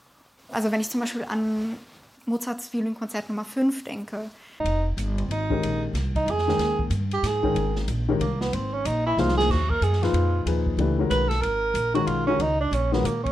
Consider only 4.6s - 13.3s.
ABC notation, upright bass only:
X:1
M:3/4
L:1/8
Q:"Swing" 1/4=186
K:Ab
V:1 name="Upright bass" clef=bass
F,,,2 G,,,2 A,,,2 | B,,,2 C,,2 F,,2 | E,,2 G,,2 A,,2 | A,,,2 B,,,2 C,,2 |
A,,,2 B,,,2 C,,2 | [K:G#dor] D,,2 F,,2 E,,2 | D,,2 C,,2 B,,,2 | G,,,2 A,,,2 B,,,2 |
C,,2 A,,,2 A,,2 |]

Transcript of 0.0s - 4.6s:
also wenn ich zum Beispiel an Mozarts Violinkonzert Nummer 5 denke,